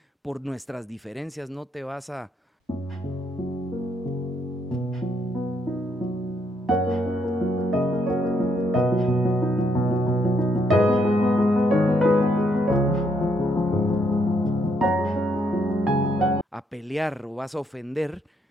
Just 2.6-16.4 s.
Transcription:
grand piano
2.69 F#2
3.04 C#3
3.39 F#3
3.72 A#3
4.05 C#3
4.71 B2
5.02 F#3
5.35 B3
5.67 D#4
6.01 F#3
6.69 F#2 A#4 C#5 F#5
6.87 A#3
7.06 C#4
7.24 A#3
7.41 F#3
7.58 A#3
7.73 C#3 D#5
7.92 A#3
8.07 C#4 F#4 A#4 C#5
8.24 A#3
8.40 F#3
8.57 A#3
8.74 B2 F#4 B4 D#5
8.92 F#3
9.07 B2
9.25 F#3
9.42 D#4
9.58 F#3
9.75 B2
9.91 F#3
10.07 B2
10.25 F#3
10.38 D#4
10.56 F#3
10.70 G#2 G#4 B4 D#5
10.88 B3
11.05 G#3
11.22 B3
11.38 G#3
11.56 B3
11.71 D#3 C#5
11.88 B3
12.01 G#3 D#4 G#4 B4
12.21 B3
12.37 G#3
12.55 B3
12.67 C#2 G#4 C#5
12.72 F4
12.88 F3
13.05 G#3
13.21 F3
13.39 C#3
13.56 F3
13.72 G#2
13.90 F3
14.09 G#3
14.27 F3
14.45 C#3
14.64 F3
14.81 F#2 C#5 F#5 A#5
14.99 G#3
15.16 C#4
15.34 G#3
15.53 F#3
15.69 G#3
15.87 C#3 G#5
16.04 G#3
16.19 C#4 C#5 F#5
16.38 G#3

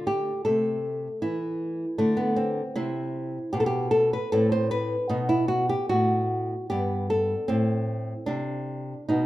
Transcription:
nylon-string guitar
Already playing: D3 A3
0.07 G4
0.45 C3 A3 A4
1.22 E3 E4
1.98 D3 A3
2.17 B3
2.36 C4
2.76 C3 C4 E4
3.53 B2 G4
3.60 A4
3.66 G4
3.91 A4
4.13 B4
4.32 A2 C4 A4
4.52 C5
4.71 B4
5.09 B2 B3 D#4
5.29 E4
5.48 F#4
5.69 G4
5.89 A2 F#4
6.70 G2 B3 G4
7.10 A4
7.48 A2 C4
8.26 C3 D4
9.09 B2 B3 D#4

